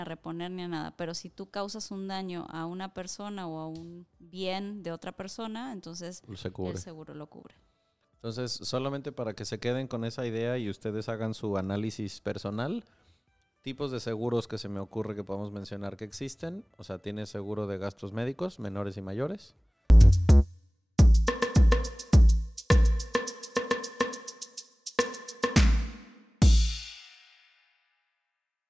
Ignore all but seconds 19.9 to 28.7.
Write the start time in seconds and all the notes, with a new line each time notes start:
Already playing: A1
20.00 mid tom, shaker
20.13 shaker
20.29 C#2, shaker
20.99 kick, shaker
21.15 shaker
21.27 cross-stick, shaker
21.42 cross-stick, shaker
21.55 kick, shaker
21.71 cross-stick, shaker
21.84 shaker
21.99 shaker
22.13 kick, shaker
22.29 shaker
22.58 shaker
22.70 kick, cross-stick, shaker
22.85 shaker
23.00 shaker
23.14 cross-stick, shaker
23.27 shaker
23.43 shaker
23.56 cross-stick, shaker
23.71 cross-stick, shaker
23.84 shaker
24.00 cross-stick, shaker
24.13 shaker
24.28 shaker
24.42 shaker
24.58 shaker
24.87 shaker
24.99 cross-stick, shaker
25.14 shaker
25.28 shaker
25.43 cross-stick, shaker
25.56 kick, snare
26.42 kick, crash